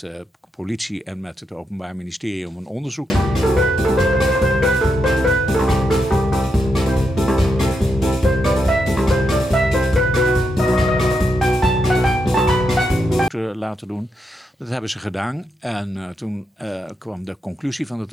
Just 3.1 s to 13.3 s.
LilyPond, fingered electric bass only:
\new Staff \with { instrumentName = "Fingered electric bass" } { \clef bass \time 4/4 \key c \lydian \tempo 4 = 141 c,4. c,16 c,4~ c,16 c,4 | c,4. c,16 c,4~ c,16 c,4 | c,4. c,16 c,4~ c,16 c,4 | c,4. c,16 c,4~ c,16 c,4 |
b,,4. b,,16 b,,4~ b,,16 b,,4 | b,,4. b,,16 b,,4~ b,,16 a,,4 | }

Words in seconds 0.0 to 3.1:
de politie en met het Openbaar Ministerie om een onderzoek